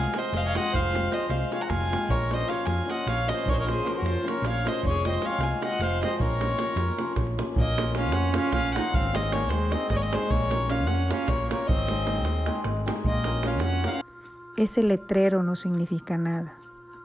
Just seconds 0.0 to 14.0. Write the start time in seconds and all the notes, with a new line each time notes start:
Already playing: F3 G#3 F5 G#5
0.03 davul high
0.14 F3 G#3 C4 F4 C5, davul high
0.18 D#5
0.24 davul high
0.32 F1 C5, davul high
0.36 D#5 F5
0.45 C#5 F5
0.55 F3 G#3 C4 F4 D#5, davul high
0.59 F#5
0.65 davul high
0.73 F1 C5 F5, davul low
0.93 F3 G#3 C4 F4, davul high
1.11 F3 G#3 C4 F4 C5 D#5, davul high
1.21 davul high
1.28 C2 C5 F5, davul high
1.42 davul high
1.51 F3 G#3 C4 F4 C#5 F5, davul high
1.60 F#5 A#5
1.68 F1 F5 G#5, davul high, davul low
1.82 davul high
1.91 F3 G#3 C4 F4, davul high
2.02 davul high
2.09 A#1 A#4 C#5, davul low
2.21 davul high
2.30 F3 A#3 C#4 F4 C5 D#5, davul high
2.41 davul high
2.47 F3 A#3 C#4 F4 C#5 F5, davul high
2.66 F2 F5 G#5, davul high
2.78 davul high
2.86 F3 A#3 C#4 F4, davul high
2.90 D#5 F#5
2.99 davul high
3.07 A#1 C#5 F5, davul high
3.27 F3 A#3 C#4 F4 D#5, davul high
3.33 C5
3.39 davul high
3.46 A#1 C#5, davul low
3.50 A#4 C5 D#5
3.58 A#4 C#5, davul high
3.65 F3 A#3 C#4 F4, davul high
3.70 G#4 C5
3.79 davul high
3.84 F3 A#3 C#4 F4 A#4, davul high
3.88 F#4 C5
3.93 G#4 A#4
3.97 F#4
4.02 F2 C5, davul high
4.08 F4
4.17 davul high
4.22 F3 A#3 C#4 F4
4.27 A#4 C#5, davul high
4.38 davul high
4.42 A#1, davul high
4.47 C#5 F5
4.64 F3 A#3 C#4 F4, davul high
4.68 C5 D#5
4.76 davul high
4.83 F1, davul low
4.88 G#4 C#5
4.95 davul high
5.04 F3 G#3 C4 F4 C5, davul high
5.09 D#5
5.14 davul high
5.22 F3 G#3 C4 F4 C#5 F5, davul high
5.38 C2 F5, davul high
5.43 G#5
5.51 davul high
5.62 F3 G#3 C4 F4 D#5 F#5, davul high
5.72 davul high
5.79 F1 C5 F5, davul high
6.02 F3 G#3 C4 F4 C5 D#5, davul high
6.12 davul high
6.20 A#1 A#4 C#5, davul low
6.40 F3 A#3 C#4 F4, davul high
6.50 davul high
6.57 F3 A#3 C#4 F4, davul high
6.76 F2, davul high
6.88 davul high
6.98 F3 A#3 C#4 F4, davul high
7.16 A#1, davul high, davul low
7.27 davul high
7.38 F3 A#3 C#4 F4, davul high
7.56 A#1 A#3 D#5, davul low
7.77 F3 A#3 C#4 F4, davul high
7.95 F3 A#3 C#4 F4 F5, davul high
8.12 F2 C#4 F#5, davul high
8.34 F3 A#3 C#4 F4 F5, davul high
8.53 A#1 C#4 F5, davul high, davul low
8.64 davul high
8.75 F3 A#3 C#4 D#4 F4 F#5, davul high
8.94 G#1 C4 F5, davul low
9.12 G#3 C4 D#4 G#4 D#5, davul high
9.32 G#3 A#3 C4 D#4 G#4 C#5, davul high
9.49 D#2 G#3 C5, davul high
9.72 G#3 C4 D#4 G#4 D#5, davul high
9.90 G#1 C4 D#5, davul high, davul low
9.96 A#3 C#5
10.02 C4 D#5, davul high
10.12 G#3 C4 D#4 G#4 C5, davul high
10.30 A#1 A#3 C#5, davul low
10.51 A#3 C#4 F4 A#4, davul high
10.69 A#3 C#4 F4 A#4 F5, davul high
10.86 F2 C#4 F#5, davul high
11.09 A#3 C#4 F4 A#4 F5, davul high
11.28 A#1 A#3 C#5, davul high, davul low
11.39 davul high
11.49 A#3 C#4 F4 A#4 C#5, davul high
11.67 G#1 C4 D#5, davul low
11.79 davul high
11.88 G#3 C4 D#4 G#4, davul high
11.97 davul high
12.05 G#3 C4 D#4 G#4, davul high
12.16 davul high
12.24 D#2, davul high
12.36 davul high
12.46 G#3 C4 D#4 G#4, davul high
12.55 davul high
12.64 G#1, davul high
12.77 davul high
12.86 G#3 C4 D#4 G#4, davul high
12.96 davul high
13.05 A#1 A#3 D#5, davul low
13.24 A#3 C#4 F4 A#4, davul high
13.43 A#3 C#4 F4 A#4, davul high
13.47 F5
13.60 F2 C#4 F#5, davul high
13.83 A#3 C#4 F4 A#4 F5, davul high
13.87 D#4 F#5
13.93 C#4 F5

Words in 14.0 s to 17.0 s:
ese letrero no significa nada,